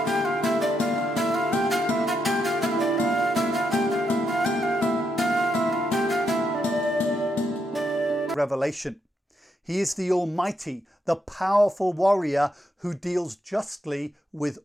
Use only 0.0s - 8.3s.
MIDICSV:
0, 0, Header, 1, 5, 480
1, 0, Start_track
1, 0, Key_signature, -1, "minor"
1, 0, Tempo, 365186
1, 83, Time_signature, 3, 2, 24, 8
1, 10965, End_track
2, 0, Start_track
2, 0, Title_t, "Recorder"
2, 0, Program_c, 0, 74
2, 83, Note_on_c, 0, 79, 106
2, 332, Note_on_c, 0, 77, 95
2, 352, Note_off_c, 0, 79, 0
2, 562, Note_off_c, 0, 77, 0
2, 569, Note_on_c, 0, 76, 97
2, 792, Note_off_c, 0, 76, 0
2, 806, Note_on_c, 0, 74, 84
2, 1030, Note_off_c, 0, 74, 0
2, 1045, Note_on_c, 0, 77, 100
2, 1494, Note_off_c, 0, 77, 0
2, 1528, Note_on_c, 0, 76, 99
2, 1768, Note_on_c, 0, 77, 94
2, 1788, Note_off_c, 0, 76, 0
2, 2006, Note_on_c, 0, 79, 102
2, 2026, Note_off_c, 0, 77, 0
2, 2238, Note_off_c, 0, 79, 0
2, 2246, Note_on_c, 0, 77, 91
2, 2502, Note_on_c, 0, 76, 89
2, 2522, Note_off_c, 0, 77, 0
2, 2718, Note_off_c, 0, 76, 0
2, 2725, Note_on_c, 0, 77, 97
2, 2804, Note_off_c, 0, 77, 0
2, 2959, Note_on_c, 0, 79, 104
2, 3190, Note_off_c, 0, 79, 0
2, 3212, Note_on_c, 0, 77, 85
2, 3437, Note_off_c, 0, 77, 0
2, 3442, Note_on_c, 0, 76, 87
2, 3495, Note_on_c, 0, 77, 74
2, 3515, Note_off_c, 0, 76, 0
2, 3569, Note_on_c, 0, 76, 86
2, 3589, Note_off_c, 0, 77, 0
2, 3669, Note_off_c, 0, 76, 0
2, 3677, Note_on_c, 0, 74, 82
2, 3918, Note_on_c, 0, 77, 94
2, 3938, Note_off_c, 0, 74, 0
2, 4408, Note_off_c, 0, 77, 0
2, 4414, Note_on_c, 0, 76, 95
2, 4639, Note_off_c, 0, 76, 0
2, 4647, Note_on_c, 0, 77, 88
2, 4872, Note_off_c, 0, 77, 0
2, 4880, Note_on_c, 0, 79, 93
2, 5111, Note_off_c, 0, 79, 0
2, 5137, Note_on_c, 0, 77, 82
2, 5366, Note_on_c, 0, 76, 86
2, 5386, Note_off_c, 0, 77, 0
2, 5600, Note_off_c, 0, 76, 0
2, 5608, Note_on_c, 0, 77, 89
2, 5847, Note_on_c, 0, 79, 100
2, 5867, Note_off_c, 0, 77, 0
2, 6085, Note_on_c, 0, 77, 87
2, 6105, Note_off_c, 0, 79, 0
2, 6328, Note_on_c, 0, 76, 89
2, 6348, Note_off_c, 0, 77, 0
2, 6572, Note_off_c, 0, 76, 0
2, 6809, Note_on_c, 0, 77, 93
2, 7284, Note_on_c, 0, 76, 92
2, 7303, Note_off_c, 0, 77, 0
2, 7529, Note_on_c, 0, 77, 89
2, 7548, Note_off_c, 0, 76, 0
2, 7766, Note_off_c, 0, 77, 0
2, 7773, Note_on_c, 0, 79, 92
2, 7996, Note_off_c, 0, 79, 0
2, 8016, Note_on_c, 0, 77, 81
2, 8237, Note_off_c, 0, 77, 0
2, 8245, Note_on_c, 0, 76, 91
2, 8604, Note_on_c, 0, 74, 68
2, 8624, Note_off_c, 0, 76, 0
2, 8720, Note_off_c, 0, 74, 0
2, 8728, Note_on_c, 0, 74, 78
2, 9633, Note_off_c, 0, 74, 0
2, 10188, Note_on_c, 0, 74, 82
2, 10843, Note_off_c, 0, 74, 0
2, 10894, Note_on_c, 0, 76, 73
2, 10965, Note_off_c, 0, 76, 0
2, 10965, End_track
3, 0, Start_track
3, 0, Title_t, "Hammered dulcimer"
3, 0, Program_c, 1, 15
3, 0, Note_on_c, 1, 62, 66
3, 0, Note_on_c, 1, 65, 81
3, 78, Note_on_c, 1, 67, 85
3, 307, Note_off_c, 1, 65, 0
3, 313, Note_on_c, 1, 65, 80
3, 561, Note_on_c, 1, 64, 80
3, 640, Note_off_c, 1, 65, 0
3, 806, Note_off_c, 1, 62, 0
3, 811, Note_on_c, 1, 62, 71
3, 1051, Note_on_c, 1, 65, 79
3, 1130, Note_off_c, 1, 64, 0
3, 1280, Note_off_c, 1, 65, 0
3, 1285, Note_on_c, 1, 65, 84
3, 1526, Note_on_c, 1, 64, 76
3, 1605, Note_off_c, 1, 65, 0
3, 1773, Note_on_c, 1, 65, 85
3, 1852, Note_off_c, 1, 64, 0
3, 2016, Note_off_c, 1, 67, 0
3, 2021, Note_on_c, 1, 67, 81
3, 2256, Note_off_c, 1, 65, 0
3, 2261, Note_on_c, 1, 65, 77
3, 2488, Note_on_c, 1, 64, 75
3, 2567, Note_off_c, 1, 65, 0
3, 2730, Note_on_c, 1, 65, 80
3, 2809, Note_off_c, 1, 64, 0
3, 2963, Note_off_c, 1, 67, 0
3, 2969, Note_on_c, 1, 67, 84
3, 3208, Note_off_c, 1, 65, 0
3, 3213, Note_on_c, 1, 65, 82
3, 3450, Note_on_c, 1, 64, 69
3, 3529, Note_off_c, 1, 65, 0
3, 3588, Note_off_c, 1, 64, 0
3, 3593, Note_on_c, 1, 64, 72
3, 3692, Note_off_c, 1, 62, 0
3, 3697, Note_on_c, 1, 62, 64
3, 3933, Note_on_c, 1, 65, 77
3, 4012, Note_off_c, 1, 64, 0
3, 4174, Note_off_c, 1, 65, 0
3, 4179, Note_on_c, 1, 65, 76
3, 4411, Note_on_c, 1, 64, 73
3, 4490, Note_off_c, 1, 65, 0
3, 4660, Note_on_c, 1, 65, 78
3, 4739, Note_off_c, 1, 64, 0
3, 4898, Note_off_c, 1, 67, 0
3, 4904, Note_on_c, 1, 67, 83
3, 5137, Note_off_c, 1, 65, 0
3, 5142, Note_on_c, 1, 65, 69
3, 5379, Note_on_c, 1, 64, 71
3, 5458, Note_off_c, 1, 65, 0
3, 5617, Note_on_c, 1, 65, 78
3, 5696, Note_off_c, 1, 64, 0
3, 5847, Note_off_c, 1, 67, 0
3, 5852, Note_on_c, 1, 67, 79
3, 6327, Note_on_c, 1, 64, 69
3, 6406, Note_off_c, 1, 65, 0
3, 6813, Note_on_c, 1, 65, 75
3, 6892, Note_off_c, 1, 64, 0
3, 7051, Note_off_c, 1, 65, 0
3, 7056, Note_on_c, 1, 65, 76
3, 7280, Note_on_c, 1, 64, 73
3, 7359, Note_off_c, 1, 65, 0
3, 7536, Note_on_c, 1, 65, 75
3, 7615, Note_off_c, 1, 64, 0
3, 7767, Note_off_c, 1, 67, 0
3, 7773, Note_on_c, 1, 67, 78
3, 8251, Note_on_c, 1, 64, 71
3, 8330, Note_off_c, 1, 65, 0
3, 8599, Note_off_c, 1, 62, 0
3, 8604, Note_on_c, 1, 62, 66
3, 8721, Note_off_c, 1, 62, 0
3, 8726, Note_on_c, 1, 62, 62
3, 10152, Note_off_c, 1, 62, 0
3, 10157, Note_on_c, 1, 62, 66
3, 10633, Note_off_c, 1, 62, 0
3, 10638, Note_on_c, 1, 62, 65
3, 10875, Note_off_c, 1, 64, 0
3, 10880, Note_on_c, 1, 64, 65
3, 10965, Note_off_c, 1, 62, 0
3, 10965, Note_off_c, 1, 64, 0
3, 10965, Note_off_c, 1, 67, 0
3, 10965, End_track
4, 0, Start_track
4, 0, Title_t, "Hurdy-gurdy"
4, 0, Program_c, 2, 110
4, 0, Note_on_c, 2, 50, 64
4, 4412, Note_off_c, 2, 50, 0
4, 4412, Note_on_c, 2, 50, 67
4, 10168, Note_off_c, 2, 50, 0
4, 10168, Note_on_c, 2, 50, 62
4, 10965, Note_off_c, 2, 50, 0
4, 10965, End_track
5, 0, Start_track
5, 0, Title_t, "Riq"
5, 93, Note_on_c, 9, 54, 62
5, 224, Note_off_c, 9, 54, 0
5, 572, Note_on_c, 9, 54, 66
5, 704, Note_off_c, 9, 54, 0
5, 1050, Note_on_c, 9, 54, 66
5, 1181, Note_off_c, 9, 54, 0
5, 1285, Note_on_c, 9, 54, 21
5, 1417, Note_off_c, 9, 54, 0
5, 1531, Note_on_c, 9, 54, 66
5, 1662, Note_off_c, 9, 54, 0
5, 2010, Note_on_c, 9, 54, 71
5, 2142, Note_off_c, 9, 54, 0
5, 2483, Note_on_c, 9, 54, 65
5, 2615, Note_off_c, 9, 54, 0
5, 2728, Note_on_c, 9, 54, 19
5, 2859, Note_off_c, 9, 54, 0
5, 2971, Note_on_c, 9, 54, 62
5, 3103, Note_off_c, 9, 54, 0
5, 3458, Note_on_c, 9, 54, 62
5, 3589, Note_off_c, 9, 54, 0
5, 3938, Note_on_c, 9, 54, 67
5, 4070, Note_off_c, 9, 54, 0
5, 4421, Note_on_c, 9, 54, 62
5, 4552, Note_off_c, 9, 54, 0
5, 4905, Note_on_c, 9, 54, 69
5, 5037, Note_off_c, 9, 54, 0
5, 5387, Note_on_c, 9, 54, 67
5, 5519, Note_off_c, 9, 54, 0
5, 5626, Note_on_c, 9, 54, 22
5, 5757, Note_off_c, 9, 54, 0
5, 5862, Note_on_c, 9, 54, 75
5, 5993, Note_off_c, 9, 54, 0
5, 6338, Note_on_c, 9, 54, 75
5, 6469, Note_off_c, 9, 54, 0
5, 6812, Note_on_c, 9, 54, 69
5, 6944, Note_off_c, 9, 54, 0
5, 7054, Note_on_c, 9, 54, 21
5, 7186, Note_off_c, 9, 54, 0
5, 7292, Note_on_c, 9, 54, 65
5, 7423, Note_off_c, 9, 54, 0
5, 7776, Note_on_c, 9, 54, 68
5, 7907, Note_off_c, 9, 54, 0
5, 8251, Note_on_c, 9, 54, 65
5, 8383, Note_off_c, 9, 54, 0
5, 8731, Note_on_c, 9, 54, 61
5, 8862, Note_off_c, 9, 54, 0
5, 8973, Note_on_c, 9, 54, 19
5, 9104, Note_off_c, 9, 54, 0
5, 9205, Note_on_c, 9, 54, 65
5, 9336, Note_off_c, 9, 54, 0
5, 9691, Note_on_c, 9, 54, 61
5, 9822, Note_off_c, 9, 54, 0
5, 9932, Note_on_c, 9, 54, 21
5, 10064, Note_off_c, 9, 54, 0
5, 10965, End_track
0, 0, End_of_file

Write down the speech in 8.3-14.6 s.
Revelation. He is the Almighty, the powerful warrior who deals justly with